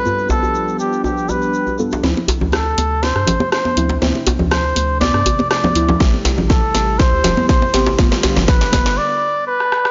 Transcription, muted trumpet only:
\new Staff \with { instrumentName = "Muted trumpet" } { \time 4/4 \key d \dorian \tempo 4 = 121 b'8 a'4 g'8 g'8 b'4 r8 | r4 a'4 c''4 c''4 | r4 c''4 d''4 d''4 | r4 a'4 c''4 c''4 |
r4 b'4 d''4 b'4 | }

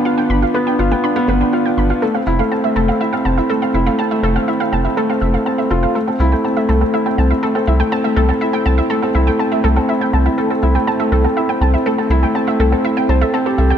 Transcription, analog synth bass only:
\new Staff \with { instrumentName = "Analog synth bass" } { \clef bass \time 4/4 \key c \major \tempo 4 = 122 r8 g,,8 r8 g,,8 r8 g,,8 r8 g,,8 | r8 f,,8 r8 f,,8 r8 f,,8 r8 f,,8 | r8 f,,8 r8 f,,8 r8 f,,8 r8 f,,8 | r8 c,8 r8 c,8 r8 c,8 r8 c,8 |
r8 c,8 r8 c,8 r8 c,8 r8 c,8 | r8 c,8 r8 c,8 r8 c,8 r8 c,8 | r8 c,8 r8 c,8 r8 c,8 r8 c,8 | }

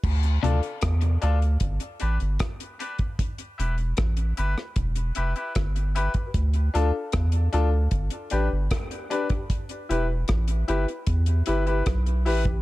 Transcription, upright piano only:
\new Staff \with { instrumentName = "Upright piano" } { \time 4/4 \key e \phrygian \tempo 4 = 76 r8 <d' f' a'>16 r8. <d' f' a'>16 r8. <d' g' b'>16 r8. <d' g' b'>16 r16 | r8 <e' g' b'>16 r8. <e' g' b'>16 r8. <e' g' b'>16 <e' g' b'>16 r8 <e' g' b'>16 <g' b'>16 | r8 <d' f' a'>16 r8. <d' f' a'>16 r8. <d' g' b'>16 r8. <d' g' b'>16 <g' b'>16 | r8 <e' g' b'>16 r8. <e' g' b'>16 r8. <e' g' b'>16 <e' g' b'>16 r8 <e' g' b'>16 r16 | }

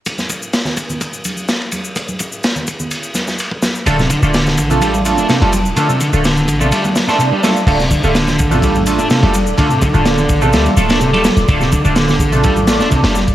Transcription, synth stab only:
\new Staff \with { instrumentName = "Synth stab" } { \time 4/4 \key d \minor \tempo 4 = 126 r1 | r1 | <a d' f' a'>16 r8 <a d' f' a'>16 r8. <a d' f' a'>8. <a d' f' a'>8. <a d' f' a'>16 r8 | <a d' f' a'>16 r8 <a d' f' a'>16 r8. <a d' f' a'>8. r16 <a d' f' a'>16 r8 <a d' f' a'>16 r16 |
<a d' f' a'>16 r8 <a d' f' a'>16 r8. <a d' f' a'>8. <a d' f' a'>8. <a d' f' a'>16 r8 | <a d' f' a'>16 r8 <a d' f' a'>16 r8. <a d' f' a'>8. <a d' f' a'>8. <a d' f' a'>16 r8 | <a d' f' a'>16 r8 <a d' f' a'>16 r8. <a d' f' a'>8. <a d' f' a'>8. <a d' f' a'>16 r8 | }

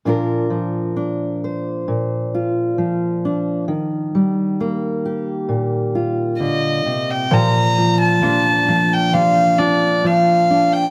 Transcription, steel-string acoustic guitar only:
\new Staff \with { instrumentName = "Steel-string acoustic guitar" } { \clef bass \time 4/4 \key bes \major \tempo 4 = 66 << { <f d' f' bes'>4 d'8 c''4 f'4 d'8 | r4 bes8 g'4 f'4. | r4 d'4 d'8 f'4 d'8 | } \\ { bes,8 f4. bes,4 f4 | ees8 g4. bes,4 d8 c8 | bes,8 f4 f4. f4 | } >> }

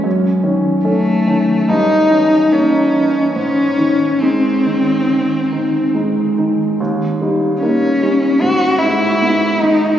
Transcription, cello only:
\new Staff \with { instrumentName = "Cello" } { \time 4/4 \key gis \phrygian \tempo 4 = 72 r4 a4 dis'4 des'4 | cis'4 bis2 r4 | r4 cis'4 fis'8 e'4 dis'8 | }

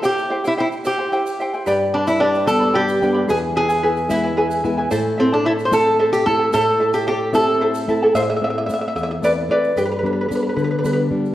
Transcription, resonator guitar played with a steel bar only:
\new Staff \with { instrumentName = "Resonator guitar played with a steel bar" } { \time 6/8 \key a \minor \tempo 4. = 74 g'8. e'16 e'8 g'4~ g'32 r16. | r8 d'16 e'16 d'8 a'8 g'4 | gis'8 gis'4 e'4~ e'32 r16. | r8 c'16 d'16 e'16. c''32 a'8. g'16 a'8 |
a'8. g'16 g'8 a'4~ a'32 r16. | r2. | r2. | }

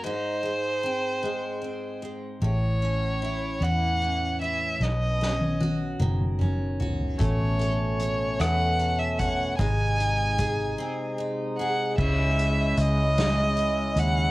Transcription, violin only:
\new Staff \with { instrumentName = "Violin" } { \time 6/8 \key a \lydian \tempo 4. = 50 bis'2~ bis'8 r8 | cis''4. fis''4 e''8 | dis''4 r2 | cis''4. fis''8. e''16 fis''8 |
gis''2 r8 fis''8 | \key cis \minor e''4 dis''4. fis''8 | }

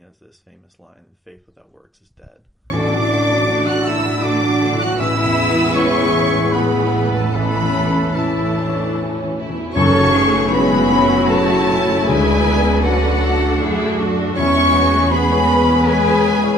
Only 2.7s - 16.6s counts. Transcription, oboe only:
\new Staff \with { instrumentName = "Oboe" } { \time 3/4 \key a \major \tempo 4 = 78 d''4~ d''16 fis''16 e''8 d''8. fis''16 | e''8. r16 cis''4 b'8. a'16 | b'4 a'4. r8 | \key fis \minor r2. |
r2. | r2. | }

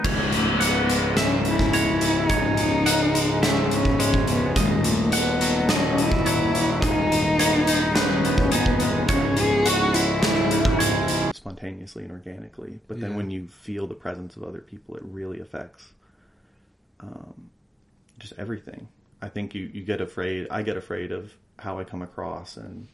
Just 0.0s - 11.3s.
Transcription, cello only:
\new Staff \with { instrumentName = "Cello" } { \time 4/4 \key cis \minor \tempo 4 = 106 gis8 a8 b4 cis'8 e'4. | dis'2 cis'8 cis'4 b8 | gis8 a8 b4 cis'8 e'4. | dis'2 cis'4 b8. r16 |
cis'8 gis'8 fis'8 e'2 r8 | }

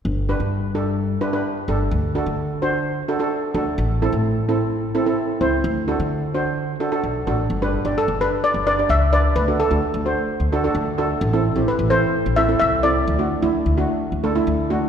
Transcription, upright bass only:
\new Staff \with { instrumentName = "Upright bass" } { \clef bass \time 4/4 \key g \major \tempo 4 = 129 g,,8. g,2 r8. g,,8 | d,8. d2 r8. d,8 | a,,8. a,2 r8. cis,8 | d,8. d2 r16 b,,8 a,,8 |
g,,8. g,,16 r16 g,,8 r8 g,,8. cis,4 | d,8. d,16 r16 d,8 r8 d,8. d,4 | a,,8. a,,16 r16 a,,8 r8 a,,8. c,4 | d,8. d,16 r16 d,8 r8 d,8. d,4 | }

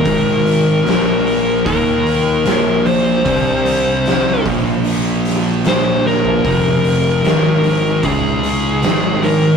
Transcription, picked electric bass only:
\new Staff \with { instrumentName = "Picked electric bass" } { \clef bass \time 4/4 \key bes \mixolydian \tempo 4 = 75 aes,,4 bes,,4 ees,4 bes,,4 | c,4. bes,,4. bes,,4 | f,,4 aes,,4 des,4 aes,,4 | }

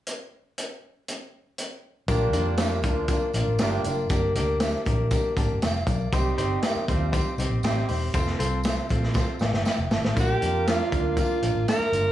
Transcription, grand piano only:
\new Staff \with { instrumentName = "Grand piano" } { \time 4/4 \key bes \major \tempo 4 = 119 << { r1 | r1 | r2 r8 a''8 g''16 f''16 <bes' d''>8~ | <bes' d''>8 r2. r8 |
r2 r8 <d'' f''>8 <ees'' g''>8 <f'' a''>8~ | <f'' a''>8 r2. r8 | } \\ { r1 | <bes d' f' bes'>8 <bes d' f' bes'>8 <bes d' f' bes'>8 <bes d' f' bes'>8 <bes d' f' bes'>8 <bes d' f' bes'>8 <bes d' f' bes'>8 <bes d' f' bes'>8 | <bes d' g' bes'>8 <bes d' g' bes'>8 <bes d' g' bes'>8 <bes d' g' bes'>8 <bes d' g' bes'>8 <bes d' g' bes'>8 r4 | <c' ees' g' c''>8 <c' ees' g' c''>8 <c' ees' g' bes'>8 <c' ees' g' c''>8 <c' ees' g' c''>8 <c' ees' g' c''>8 <c' ees' g' c''>8 <c' ees' g' c''>8 |
<c' f' a' c''>8 <c' f' a' c''>8 <c' f' a' c''>8 <c' f' a' c''>8 <c' f' a' c''>8 r4. | <bes d' f' bes'>8 <bes d' f' bes'>8 <bes d' f' bes'>8 <bes d' f' bes'>8 <bes d' f' bes'>8 <bes d' f' bes'>8 <bes d' f' bes'>8 <bes d' f' bes'>8 | } >> }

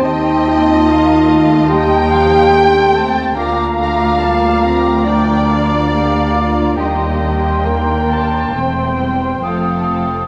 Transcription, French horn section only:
\new Staff \with { instrumentName = "French horn section" } { \time 4/4 \key bes \major \tempo 4 = 70 ees'2 g'2 | f'2 d'2 | g4 bes4 c'4 a4 | }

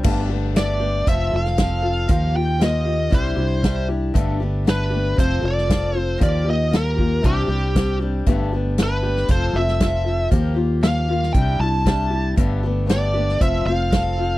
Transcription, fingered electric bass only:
\new Staff \with { instrumentName = "Fingered electric bass" } { \clef bass \time 4/4 \key g \mixolydian \tempo 4 = 117 g,,2 f,,8 f,,4. | ees,2 c,8 c,4. | g,,2 f,,8 f,,4. | ees,2 c,8 c,4. |
g,,2 f,,8 f,,4. | ees,2 c,8 c,4. | g,,2 f,,8 f,,4. | }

